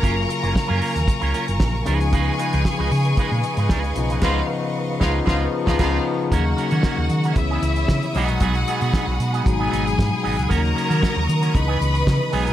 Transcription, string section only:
0.00 1.82 A#4 medium
0.00 1.82 F5 medium
0.00 1.85 G#5 medium
0.00 6.27 C#6 medium
1.86 6.28 B4 medium
1.86 6.28 D#5 medium
1.86 6.28 F5 medium
6.32 7.36 A#4 medium
6.32 7.35 D#5 medium
6.32 7.36 F#5 medium
6.32 7.36 C#6 medium
7.35 8.14 C#5 medium
7.35 8.14 E5 medium
7.35 10.47 B5 medium
7.35 9.43 D#6 medium
8.15 10.48 G#4 medium
8.15 11.52 F#5 medium
9.47 12.52 D#6 medium
10.52 11.54 A#4 medium
10.52 12.32 C#6 medium
11.55 12.52 B4 medium
11.55 12.32 D#5 medium
12.33 12.52 F#5 medium
12.33 12.52 G#5 medium

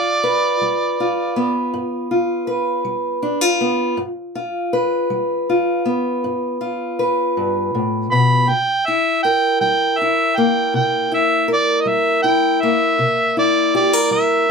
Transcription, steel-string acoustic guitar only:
0.00 0.17 G2 medium
0.00 1.00 F4 medium
0.24 2.46 B4 medium
0.61 1.29 G3 medium
1.00 2.10 F4 medium
1.36 3.60 B3 medium
1.74 2.41 G2 medium
2.11 3.22 F4 medium
2.47 3.93 B4 medium
2.85 3.53 G3 medium
3.23 3.41 D4 medium
3.41 3.98 F4 soft
3.61 3.94 B3 medium
3.97 4.65 G2 medium
4.35 5.48 F4 medium
4.73 6.98 B4 medium
5.10 5.78 G3 medium
5.49 6.60 F4 soft
5.86 8.44 B3 medium
6.24 6.91 G2 medium
6.61 8.44 F4 medium
6.99 8.44 B4 medium
7.37 7.74 G2 medium
7.75 8.11 A2 medium
8.12 8.49 B2 medium
8.49 9.16 C3 medium
8.88 10.01 E4 medium
9.25 11.47 A#4 medium
9.61 10.28 G3 medium
10.01 11.10 E4 soft
10.38 12.62 A#3 medium
10.74 11.41 C3 medium
11.12 12.23 E4 medium
11.48 12.94 A#4 medium
11.86 12.53 G3 medium
12.24 12.94 E4 medium
12.63 14.51 A#3 medium
12.99 13.66 C3 medium
13.37 14.48 E4 medium
13.75 13.93 G4 medium
13.93 14.51 A#4 soft
14.11 14.51 G3 medium

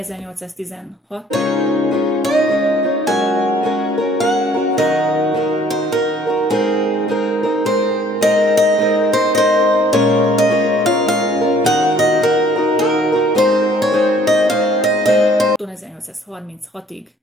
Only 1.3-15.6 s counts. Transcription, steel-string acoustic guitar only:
1.33 2.24 C#5 medium
2.24 3.07 D#5 medium
3.07 4.20 G#5 medium
4.20 4.78 F#5 medium
4.78 5.70 D#5 medium
5.70 5.91 C5 medium
5.92 6.50 A#4 medium
6.50 7.04 G#4 medium
7.66 8.22 C5 medium
8.22 8.56 D#5 loud
8.57 9.10 D#5 loud
9.13 9.34 C5 medium
9.35 9.96 C5 medium
9.35 9.89 D#5 medium
9.93 10.38 C#5 medium
10.38 10.85 D#5 medium
10.86 11.06 F5 loud
11.08 11.66 F5 loud
11.66 11.99 F#5 loud
11.99 12.22 D#5 medium
12.23 12.75 A#4 medium
12.79 13.32 A#4 medium
13.38 13.79 C5 loud
13.82 14.29 C#5 medium
14.27 14.49 D#5 medium
14.50 14.83 F5 medium
14.84 15.04 D#5 medium
15.06 15.38 D#5 medium
15.40 15.56 C5 medium

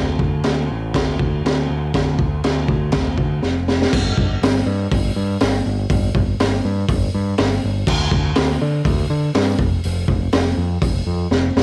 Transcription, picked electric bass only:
0.00 0.16 D2 medium
0.19 0.41 D2 medium
0.46 0.67 D2 medium
0.70 0.92 A1 medium
0.94 1.16 D2 medium
1.20 1.41 D2 medium
1.45 1.66 D2 medium
1.69 1.91 D2 medium
1.94 2.16 D2 medium
2.19 2.40 D2 medium
2.44 2.66 D2 medium
2.68 2.90 D2 medium
2.93 3.15 D2 medium
3.18 3.39 D2 medium
3.42 3.85 F1 medium
3.93 4.12 G1 medium
4.18 4.37 G1 medium
4.42 4.62 G1 medium
4.66 4.86 G2 medium
4.91 5.11 G1 loud
5.16 5.36 G2 medium
5.41 5.61 G1 loud
5.66 5.85 G1 loud
5.90 6.09 G1 medium
6.15 6.34 G1 medium
6.40 6.59 G1 medium
6.65 6.84 G2 medium
6.89 7.08 G1 loud
7.14 7.33 G2 loud
7.39 7.58 G1 loud
7.64 7.83 G1 loud
7.87 8.07 D2 medium
8.12 8.31 D2 medium
8.37 8.56 D2 medium
8.62 8.81 D3 loud
8.85 9.04 D2 medium
9.10 9.29 D3 loud
9.35 9.54 G2 loud
9.59 9.78 F1 medium
9.85 10.04 F1 medium
10.08 10.27 F1 medium
10.34 10.53 F1 medium
10.57 10.77 F2 loud
10.81 11.01 F1 loud
11.06 11.26 F2 medium
11.31 11.50 F1 medium
11.56 11.62 F1 medium

